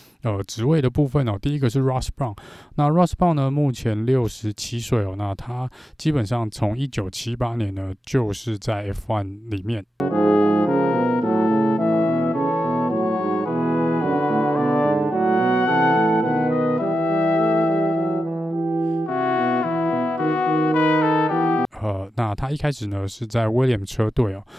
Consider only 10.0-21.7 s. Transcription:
Already playing: tuba F#2, trombone C#3
10.11 tuba G#2, trombone F3, trumpet G#4
10.38 trombone F3
10.66 tuba C#3, trumpet A#4
10.95 tuba B2
11.22 tuba A2, trombone F#3, trumpet A4
11.50 trombone C#3
11.77 tuba A2, trombone E3, flugelhorn C#4, trumpet E5
12.06 tuba B2
12.34 tuba C#3, trombone E3, flugelhorn A4, trumpet C#5
12.63 tuba B2
12.89 tuba A2, trombone F#3, flugelhorn F#4, trumpet C#5
13.19 tuba G#2
13.46 tuba B2, trombone E3, flugelhorn G#4, trumpet B4
14.01 tuba F#2, trombone D3, flugelhorn F#4
14.29 tuba A2
14.56 tuba B2, flugelhorn D4, trumpet D5
14.84 tuba G#2
15.11 tuba A2, trombone F#3, flugelhorn F#4, trumpet F#5
15.39 tuba B2
15.67 tuba C3, trombone E3, flugelhorn A4
15.95 tuba A2
16.22 tuba B2, trombone D#3, flugelhorn B4, trumpet F#5
16.51 trumpet D#5
16.79 tuba E3, trombone G3, flugelhorn G4, trumpet E5
17.09 trombone G3
17.38 trombone A3
17.67 trombone G3
17.95 trombone F#3
18.23 trombone E3
18.52 tuba E3, flugelhorn G4
19.08 tuba C3, flugelhorn E4, trumpet F#4
19.36 tuba B2
19.64 tuba E3, flugelhorn B3, trumpet E4
19.92 tuba B2
20.18 tuba D#3, trumpet F#4
20.47 tuba D#3
20.74 flugelhorn D#4, trumpet B4
21.02 trumpet A4
21.30 tuba E3, flugelhorn B3, trumpet G4
21.58 tuba B2

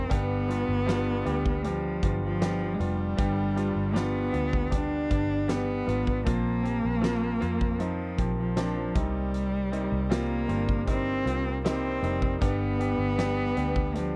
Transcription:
Already playing: grand piano A#3 C4 D#4 G4, cello C4
0.09 fingered electric bass G1, grand piano G2 D3 G3 B3 D4 G4, cello B3, kick, closed hi-hat
0.49 grand piano G3 B3 D4 F4, closed hi-hat
0.68 fingered electric bass G1
0.86 grand piano G3 B3 D4 F4, snare, closed hi-hat
1.25 fingered electric bass D2, grand piano G3 B3 D4 G4, closed hi-hat
1.46 kick
1.64 cello F3, grand piano G3 B3 D4 G4, closed hi-hat
2.03 fingered electric bass G1, grand piano G3 B3 D4 F4, kick, closed hi-hat
2.23 cello F3
2.41 grand piano G3 B3 D4 G4, snare, closed hi-hat
2.74 cello G#3
2.79 fingered electric bass F1, grand piano G3 B3 D4 F4, cello G3, closed hi-hat
3.17 fingered electric bass G1, grand piano G2 D3 G3 B3 D4 G4, kick, closed hi-hat
3.56 grand piano G3 B3 D4 F4, closed hi-hat
3.76 fingered electric bass G1
3.93 grand piano G3 B3 D4 F4, cello B3, snare, closed hi-hat
4.32 fingered electric bass D2, grand piano G3 B3 D4 F4, closed hi-hat
4.53 kick
4.70 grand piano G3 B3 D4 G4, kick, closed hi-hat
4.75 cello D4
5.10 fingered electric bass G1, grand piano G3 B3 D4 G4, kick, closed hi-hat
5.48 grand piano G3 B3 D4 G4, cello B3, snare, closed hi-hat
5.86 fingered electric bass G#1, grand piano G3 B3 D4 F4, closed hi-hat
6.07 kick
6.25 fingered electric bass A#1, grand piano A#2 F3 A#3 C4 F4, cello A#3, kick, closed hi-hat
6.63 grand piano F3 A#3 C4 G4, closed hi-hat
6.85 fingered electric bass A#1
7.01 grand piano F3 A#3 C4 F4, snare, closed hi-hat
7.40 fingered electric bass F2, grand piano F3 A#3 C4 F4, closed hi-hat
7.61 kick
7.79 grand piano F3 A#3 C4 D#4, cello F3, closed hi-hat
8.18 fingered electric bass A#1, grand piano F3 A#3 C4 G4, kick, closed hi-hat
8.39 cello F3
8.56 grand piano F3 A#3 C4 D4, snare, closed hi-hat
8.95 fingered electric bass C2, grand piano C3 G3 A#3 C4 D#4, cello G3, kick, closed hi-hat
9.34 closed hi-hat
9.72 grand piano G3 A#3 C4 D#4, closed hi-hat
9.92 fingered electric bass C2
10.10 grand piano G3 A#3 C4 F4, cello A#3, snare, closed hi-hat
10.48 fingered electric bass G1, grand piano G3 A#3 C4 D4, closed hi-hat
10.69 kick
10.87 grand piano G3 A#3 C4 D#4, cello C4, kick, closed hi-hat
11.25 fingered electric bass C2, grand piano G3 A#3 C4 F4, closed hi-hat
11.65 grand piano G3 A#3 C4 D#4, cello C4, snare, closed hi-hat
12.02 fingered electric bass F1, grand piano G3 A#3 C4 D#4, closed hi-hat
12.22 kick
12.41 fingered electric bass G1, grand piano G2 D3 G3 B3 D4 G4, cello B3, kick, closed hi-hat
12.79 grand piano G3 B3 D4 G4, closed hi-hat
12.98 fingered electric bass G1
13.18 grand piano G3 B3 D4 G4, snare, closed hi-hat
13.57 fingered electric bass D2, grand piano G3 B3 D4 G4, closed hi-hat
13.76 kick
13.95 cello F3, grand piano G3 B3 D4 G4, closed hi-hat

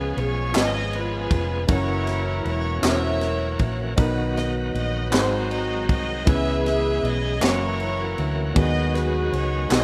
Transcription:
Already playing: fingered electric bass C#2, grand piano C#3 C#4 F4 G#4 B4 C#5, tonewheel organ F3 G#3 B3 C#4 G#4, string section G#4 B4
0.17 fingered electric bass B1, string section C#5, ride
0.52 fingered electric bass G#1, grand piano C#4 F4 G#4 B4 D#5, clap, ride
0.57 string section D#5, snare
0.93 string section F4 G#4 B4, ride
1.31 fingered electric bass F1, kick, ride
1.67 fingered electric bass F#1, tonewheel organ E3 F#3 A3 C#4 F#4, grand piano C#4 E4 F#4 A#4 C#5, string section E4 A#4 C#5, kick, ride
1.76 tonewheel organ A#3
2.07 snare, ride
2.45 fingered electric bass E1, string section C#5, ride
2.82 fingered electric bass E1, grand piano C#4 E4 F#4 A#4 C5, string section A#4 C#5 E5, snare, clap, ride
2.91 grand piano C#5
3.21 snare, ride
3.59 fingered electric bass A#1, kick, ride
3.96 fingered electric bass B1, tonewheel organ D#3 F#3 B3 F#4, grand piano D#3 B3 D#4 F#4 A#4 B4, kick, ride
4.37 string section D#5, snare, ride
4.74 fingered electric bass A#1, string section D#5, ride
5.11 fingered electric bass G#1, grand piano G#2 C4 D#4 F#4 G#4 A#4, tonewheel organ D#3 F#3 G#3 C4 F#4, string section D#4 F#4 C5, snare, clap, ride
5.20 grand piano C5
5.51 string section D#5, ride
5.89 fingered electric bass C2, string section D#5, kick, ride
6.25 fingered electric bass C#2, grand piano C#3 B3 C#4 E4 G#4 B4, tonewheel organ E3 G#3 B3 C#4 G#4, string section G#4 B4 E5, kick, ride
6.66 string section E5, snare, ride
7.03 fingered electric bass B1, string section D#5, ride
7.40 fingered electric bass F#1, tonewheel organ E3 F#3 A#3 C#4 F#4, grand piano A#3 C#4 E4 F#4 A#4, string section E4 A#4 C#5, snare, clap, ride
7.80 ride
8.18 fingered electric bass D2, ride
8.54 fingered electric bass D#2, grand piano D#3 B3 D4 F#4 G#4 B4, tonewheel organ D#3 F#3 G#3 B3 E4, string section F#4 G#4 D#5, kick, ride
8.61 grand piano D#4, tonewheel organ F#4
8.95 string section B4, snare, ride
9.33 fingered electric bass C#2, string section C#5, ride
9.69 fingered electric bass B1, grand piano B3 D#4 F#4 G#4 C5, string section F#4 G#4 D#5, snare, clap, ride
9.79 grand piano C#5

